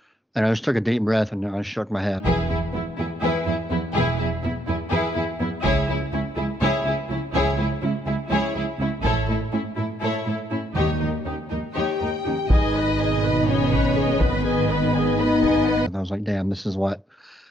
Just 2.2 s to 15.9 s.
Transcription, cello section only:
2.26 E2
2.50 E2
2.74 E2
2.98 E2
3.22 E2
3.46 E2
3.71 E2
3.96 E2
4.20 E2
4.44 E2
4.68 E2
4.92 E2
5.16 E2
5.40 E2
5.65 C#2
5.89 C#2
6.13 C#2
6.38 C#2
6.61 C#2
6.85 C#2
7.10 C#2
7.34 C#2
7.58 C#2
7.82 C#2
8.06 C#2
8.30 C#2
8.55 C#2
8.79 C#2
9.03 A2
9.28 A2
9.53 A2
9.78 A2
10.02 A2
10.26 A2
10.51 A2
10.77 D#2
11.02 D#2
11.27 D#2
11.52 D#2
11.77 D#2
12.01 D#2
12.26 D#2
13.00 B2
14.21 D#3
15.18 B3

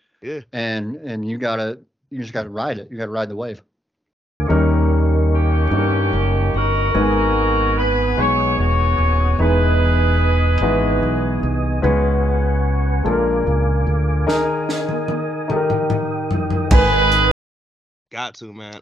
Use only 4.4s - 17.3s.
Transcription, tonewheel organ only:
4.48 A#4 D#5 C#6
6.94 B3 F#5 G#5 D#6
9.38 D#5 D#6
11.84 B4 F#5 G#5 C#6
13.06 A#4 F5 D6
14.27 D#5 G#5 D#6
15.50 G5
16.71 B4 G#5

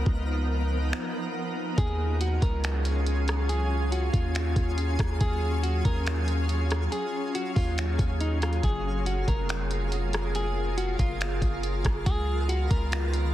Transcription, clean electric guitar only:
1.78 G#4
2.21 F#4
2.42 A#4
3.49 G#4
3.92 F#4
4.13 F4
5.21 G#4
5.63 F#4
5.85 A#4
6.92 G#4
7.35 F#4
7.56 F4
8.21 D#4
8.42 F4
8.64 G#4
9.06 F#4
9.28 A#4
10.36 G#4
10.77 F#4
11.00 F4
12.06 G#4
12.49 F#4
12.71 A#4

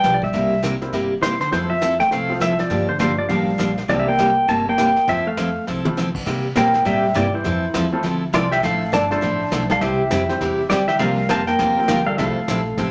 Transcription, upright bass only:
0.04 B1
0.34 C2
0.93 G1
1.52 F2
2.11 C2
2.70 G2
3.00 G1
3.29 A1
3.59 A#1
3.89 C2
4.48 G1
5.08 F2
5.68 C2
6.26 C3
6.56 A#2
6.85 A2
7.15 G2
7.45 F2
7.74 E2
8.04 D2
8.34 C2
8.63 A1
8.93 G1
9.22 A1
9.52 B1
9.81 C2
10.11 F2
10.41 E2
10.70 D2
11.00 C2
11.29 F2
11.59 E2
11.89 D2
12.19 C2
12.37 muted upright bass stroke
12.48 A#1
12.78 A1

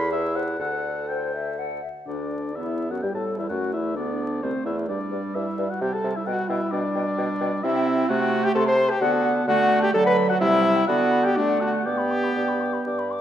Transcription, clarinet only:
0.11 E4
0.59 A4
1.08 A4
1.58 A4
2.55 B3
3.03 G3
3.50 A3
3.96 B3
4.43 A3
4.89 G3
5.82 G3
7.64 C4
8.09 A3
9.01 B3
9.48 A3
9.94 F#3
10.41 G3
10.88 B3
11.37 A3
11.86 B3

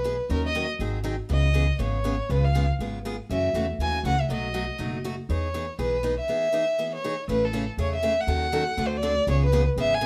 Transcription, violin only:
Already playing: B4
0.32 A#4
0.46 D#5
1.31 D#5
1.81 C#5
2.30 B4
2.45 F5
3.31 E5
3.81 G#5
4.07 F#5
4.20 E5
4.31 D#5
5.30 C#5
5.80 B4
6.19 E5
6.95 C#5
7.29 B4
7.44 A4
7.80 C#5
7.95 E5
8.20 F#5
8.86 C5
8.96 D5
9.30 C#5
9.45 B4
9.80 E5
9.94 G#5

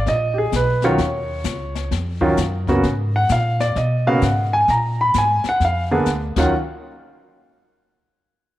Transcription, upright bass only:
0.06 A#1
0.52 B1
0.98 D#2
1.44 C#2
1.91 F2
2.37 F#2
2.83 G#2
3.29 A#2
3.75 B2
4.22 G#2
4.68 A#2
5.14 G#2
5.44 muted upright bass stroke
5.60 F2
6.06 D2
6.36 D#2

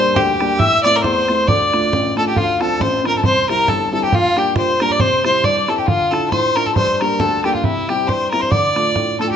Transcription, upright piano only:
Already playing: G2 G3 A#3 D4
0.16 D2
0.41 G3 A#3 D4
0.60 A2
0.85 A3 C4 E4
1.05 E2
1.29 A3 C4 E4
1.49 D2
1.73 A3 D4 F4
1.93 A1
2.17 A3 D4 F4
2.36 D2
2.60 F3 C4 D4
2.79 A1
3.03 F3 C4 D4
3.24 C2
3.49 G3 C4 E4
3.68 G1
3.92 G3 C4 E4
4.12 A#2
4.36 G3 A#3 D4
4.56 A#2
4.81 G3 A#3 D4
5.00 C3
5.24 G3 C4 E4
5.43 G2
5.68 G3 C4 E4
5.87 D3
6.12 D4 E4 F4
6.32 A2
6.56 D4 E4 F4
6.76 G2
7.01 G3 A#3 D4
7.20 D2
7.44 G3 A#3 D4
7.63 C3
7.89 G3 C4 E4
8.08 G2
8.32 G3 C4 E4
8.51 D3
8.76 A3 D4 F4
8.95 A2
9.19 A3 D4 F4

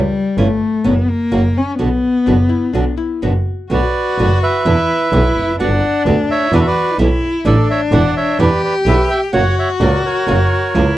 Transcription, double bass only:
Already playing: C#2
0.38 G1
0.85 F#1
1.32 F#1
1.80 B1
2.27 F#1
2.74 B1
3.23 F#1
3.70 B1
4.18 F#1
4.66 E2
5.12 B1
5.35 F1
5.59 G1
6.05 D2
6.52 E2
6.99 B1
7.45 A1
7.92 E1
8.39 E2
8.86 B1
9.33 F#1
9.80 C#2
10.28 F#1
10.75 C#2

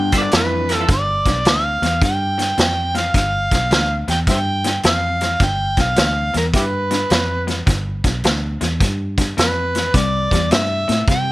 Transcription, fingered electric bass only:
Already playing: G2
0.33 F2
0.89 G1
1.26 B1
1.45 D2
1.82 E2
2.02 G2
2.58 F2
3.14 G1
3.52 B1
3.71 D2
4.08 E2
4.27 G2
4.84 F2
5.40 G1
5.77 B1
5.98 D2
6.35 E2
6.53 G2
7.11 F2
7.67 G1
8.04 B1
8.24 D2
8.62 E2
8.81 G2
9.38 F2
9.94 C2
10.31 E2
10.51 G2
10.89 A2
11.08 C3

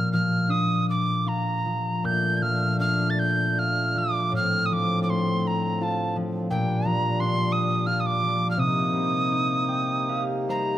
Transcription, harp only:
Already playing: A#2 F4
0.13 F3
0.49 D4
1.26 F4
1.66 F3
2.04 A#2
2.42 F3
2.80 D4
3.58 F4
3.95 F3
4.32 A2
4.72 F3
5.09 A3
5.81 F4
6.16 F3
6.50 A#2
6.85 F3
7.20 D4
7.87 F4
8.23 F3
8.57 C3
8.93 G3
9.31 D#4
9.69 G5
10.09 G4 F5
10.48 G3 C5

